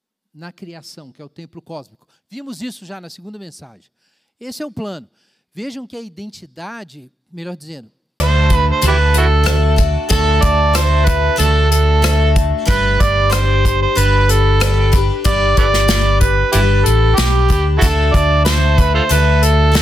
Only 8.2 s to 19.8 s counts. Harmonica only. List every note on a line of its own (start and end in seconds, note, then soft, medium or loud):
8.22 8.65 C5 medium
8.72 8.84 C5 medium
8.88 8.96 E4 medium
8.88 8.96 G4 medium
8.88 9.15 B4 medium
9.18 9.26 E4 soft
9.18 9.25 F#4 soft
9.18 9.76 A4 medium
10.10 10.44 A4 medium
10.43 10.77 D5 medium
10.75 11.06 C5 medium
11.04 11.37 B4 medium
11.38 11.69 A4 medium
11.71 12.32 A4 medium
12.68 13.03 B4 medium
13.01 13.33 D5 medium
13.31 13.80 C5 medium
13.82 14.00 C5 medium
13.98 14.32 B4 medium
14.30 14.94 A4 medium
15.26 15.55 D5 loud
15.58 15.65 A4 medium
15.58 15.66 B4 medium
15.58 16.18 D5 loud
16.20 16.51 B4 medium
16.52 16.61 E4 medium
16.52 16.59 G4 medium
16.52 16.86 B4 medium
16.85 17.17 A4 medium
17.16 17.65 G4 medium
17.78 17.85 E4 medium
17.78 17.86 F#4 medium
17.78 18.15 A4 medium
18.14 18.44 D5 medium
18.45 18.79 C5 medium
18.79 18.90 B4 medium
18.94 19.02 F4 medium
18.94 19.02 A4 medium
18.94 19.13 C5 medium
19.11 19.45 B4 medium
19.43 19.81 A4 medium